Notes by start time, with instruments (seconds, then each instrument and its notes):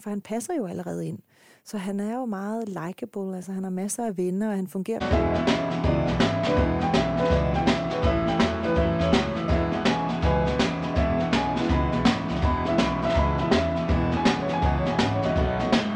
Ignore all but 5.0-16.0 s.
Already playing: steel-string acoustic guitar F#4
5.00 clean electric guitar F#3, steel-string acoustic guitar A3 B3, upright piano F#4 D5
5.05 snare
5.10 upright bass E1, steel-string acoustic guitar E2 B2 E3 G#3 B3 E4, clean electric guitar E2 B2, upright piano G#3 B3 E4 G#4 E5, kick, snare
5.31 clean electric guitar E2 B2, steel-string acoustic guitar G#3 B3 E4, upright piano D#5, snare
5.36 steel-string acoustic guitar E3, upright piano E5
5.47 upright bass B1, clean electric guitar E2 C#3, steel-string acoustic guitar E3 G#3 B3 E4, snare, hi-hat pedal
5.70 clean electric guitar E2 B2, steel-string acoustic guitar E3 G#3 B3 E4, snare
5.83 upright bass C#2, steel-string acoustic guitar E2 B2 E3 G#3 B3 E4, clean electric guitar E2 B2, upright piano G#3 B3 E4 D5, kick, snare
6.05 upright bass B1, clean electric guitar E2 B2, steel-string acoustic guitar E3 G#3 B3 E4, snare
6.19 upright bass G#1, clean electric guitar E2 C#3, steel-string acoustic guitar E3 G#3 B3 E4, upright piano E5, snare, hi-hat pedal
6.42 upright bass C#2, clean electric guitar E2 B2, steel-string acoustic guitar E3 G#3 B3 E4, snare
6.46 upright piano D4 B4
6.55 upright bass E1, steel-string acoustic guitar E2 B2 E3 G#3 B3 E4, clean electric guitar E2 B2, upright piano G#3 B3 E4, kick, snare
6.78 clean electric guitar E2 B2, steel-string acoustic guitar E3 G#3 B3 E4, upright piano F#5, snare
6.83 upright piano G5
6.92 upright bass B1, clean electric guitar E2 C#3, steel-string acoustic guitar E3 G#3 B3 E4, snare, hi-hat pedal
6.97 upright piano E5
7.16 clean electric guitar E2 B2, steel-string acoustic guitar E3 G#3 B3 E4, snare
7.20 upright piano B4
7.24 snare
7.29 upright bass C#2, clean electric guitar E2 B2, steel-string acoustic guitar E2 B2 E3 G#3 B3 E4, upright piano D5, kick, snare
7.51 clean electric guitar E2 B2, upright piano G#3 B3 E4 F#5, steel-string acoustic guitar G#3 B3 E4, snare
7.55 steel-string acoustic guitar E3, upright piano G5
7.66 upright bass B1, clean electric guitar E2 C#3, steel-string acoustic guitar E3 G#3 B3 E4, upright piano E5, snare, hi-hat pedal
7.89 clean electric guitar E2 B2, steel-string acoustic guitar E3 G#3 B3 E4, snare
7.93 upright piano B4
8.02 upright bass A1, clean electric guitar A2 E3, steel-string acoustic guitar A2 E3 A3 C#4 E4, upright piano A3 C#4 E4, kick, snare
8.06 upright piano E5
8.24 clean electric guitar A2 E3, steel-string acoustic guitar A3 C#4 E4, upright piano G5, snare
8.38 upright bass E2, clean electric guitar A2 F#3, steel-string acoustic guitar E3 A3 C#4 E4, upright piano E5, snare, hi-hat pedal
8.61 clean electric guitar A2 E3, steel-string acoustic guitar A3 C#4 E4, snare
8.65 upright piano B4
8.75 upright bass F#2, steel-string acoustic guitar A2 E3 A3 C#4 E4, clean electric guitar A2 E3, upright piano E5, kick, snare
8.98 upright bass E2, clean electric guitar A2 E3, upright piano A3 C#4 E4 C#5, steel-string acoustic guitar A3 C#4 E4, snare
9.11 upright bass C#2, clean electric guitar A2 F#3, steel-string acoustic guitar E3 A3 C#4 E4, snare, hi-hat pedal
9.34 upright bass F#1, clean electric guitar A2 E3, steel-string acoustic guitar A3 C#4 E4, snare
9.47 upright bass E1, steel-string acoustic guitar E2 B2 E3 G#3 B3 E4, clean electric guitar E2 B2, upright piano G#3 B3 E4 D#5, kick, snare
9.52 upright piano E5
9.70 clean electric guitar E2 B2, steel-string acoustic guitar E3 G#3 B3 E4, snare
9.75 upright piano F#5
9.84 upright bass B1, clean electric guitar E2 C#3, steel-string acoustic guitar E3 G#3 B3 E4, snare, hi-hat pedal
9.88 upright piano G#5
10.08 clean electric guitar E2 B2, steel-string acoustic guitar E3 G#3 B3 E4, snare
10.21 upright bass C#2, steel-string acoustic guitar E2 B2 E3 G#3 B3 E4, clean electric guitar E2 B2, upright piano B4 G#5, kick, snare
10.44 clean electric guitar E2 B2, steel-string acoustic guitar E3 G#3 B3 E4, snare
10.58 upright bass E2, clean electric guitar E2 C#3, steel-string acoustic guitar E3 G#3 B3 E4, snare, hi-hat pedal
10.82 clean electric guitar E2 B2, steel-string acoustic guitar E3 G#3 B3 E4, snare
10.94 upright bass E1, steel-string acoustic guitar E2 B2 E3 G#3 B3 E4, clean electric guitar E2 B2, upright piano D#5, kick, snare
10.98 upright piano E5
11.18 clean electric guitar E2 B2, steel-string acoustic guitar E3 G#3 B3 E4, upright piano F#5, snare
11.31 upright bass B1, clean electric guitar E2 C#3, steel-string acoustic guitar E3 G#3 B3 E4, snare, hi-hat pedal
11.35 upright piano G#5
11.56 clean electric guitar E2 B2, steel-string acoustic guitar E3 G#3 B3 E4, upright piano G#3 B3 E4, snare
11.62 snare
11.68 upright bass C#2, steel-string acoustic guitar E2 B2 E3 G#3 B3 E4, clean electric guitar E2 B2, upright piano B5, kick, snare
11.92 upright bass B1, clean electric guitar E2 B2, steel-string acoustic guitar E3 G#3 B3 E4, snare
12.05 upright bass G#1, clean electric guitar E2 C#3, steel-string acoustic guitar E3 G#3 B3 E4, snare, hi-hat pedal
12.28 upright bass C#2, clean electric guitar E2 B2, steel-string acoustic guitar E3 G#3 B3 E4, snare
12.35 snare
12.41 upright bass E1, steel-string acoustic guitar E2 B2 E3 G#3 B3 E4, clean electric guitar E2 B2, upright piano B5, kick, snare
12.64 clean electric guitar E2 B2, steel-string acoustic guitar E3 G#3 B3 E4, upright piano G#3 B3 E4, snare
12.68 upright piano E5
12.78 upright bass B1, clean electric guitar E2 C#3, steel-string acoustic guitar E3 G#3 B3 E4, snare, hi-hat pedal
12.83 upright piano B5
13.02 clean electric guitar E2 B2, steel-string acoustic guitar E3 G#3 B3 E4, upright piano E5, snare
13.09 snare
13.14 upright bass C#2, steel-string acoustic guitar E2 B2 E3 G#3 B3 E4, clean electric guitar E2 B2, upright piano A#5, kick, snare
13.18 upright piano B5
13.38 clean electric guitar E2 B2, steel-string acoustic guitar E3 G#3 B3 E4, upright piano G#3 B3 E4 E5, snare
13.51 upright bass E2, clean electric guitar E2 C#3, steel-string acoustic guitar E3 G#3 B3 E4, upright piano E5, snare, hi-hat pedal
13.75 clean electric guitar E2 B2, steel-string acoustic guitar E3 G#3 B3 E4, snare
13.88 upright bass E1, steel-string acoustic guitar E2 B2 E3 G#3 B3 E4, clean electric guitar E2 B2, upright piano G#3 B3 E4, kick, snare
14.11 clean electric guitar E2 B2, steel-string acoustic guitar E3 G#3 B3 E4, snare
14.17 upright piano G#5
14.25 upright bass B1, clean electric guitar E2 C#3, steel-string acoustic guitar E3 G#3 B3 E4, upright piano F#5, snare, hi-hat pedal
14.41 upright piano C#5
14.48 clean electric guitar E2 B2, steel-string acoustic guitar E3 G#3 B3 E4, snare
14.53 upright piano G#5
14.62 upright bass C#2, steel-string acoustic guitar E2 B2 E3 G#3 B3 E4, clean electric guitar E2 B2, kick, snare
14.66 upright piano F#5
14.78 upright piano C#5
14.85 upright bass B1, clean electric guitar E2 B2, steel-string acoustic guitar E3 G#3 B3 E4, snare
14.90 upright piano G#5
14.98 upright bass G#1, clean electric guitar E2 C#3, steel-string acoustic guitar E3 G#3 B3 E4, snare, hi-hat pedal
15.02 upright piano F#5
15.14 upright piano C#5
15.22 upright bass C#2, clean electric guitar E2 B2, steel-string acoustic guitar E3 G#3 B3 E4, upright piano F#4 D#5, snare
15.36 upright bass B1, steel-string acoustic guitar B2 D#3 A3 B3 F#4, clean electric guitar B2 F#3, kick, snare
15.59 clean electric guitar B2 F#3, upright piano A3 C#4 D#4, steel-string acoustic guitar A3 B3 F#4, snare
15.72 upright bass F#2, clean electric guitar B2 G#3, steel-string acoustic guitar D#3 A3 B3, snare, hi-hat pedal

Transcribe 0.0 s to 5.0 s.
For han passer jo allerede ind. Så han er jo meget likable, altså han har masser af venner, og han fungerer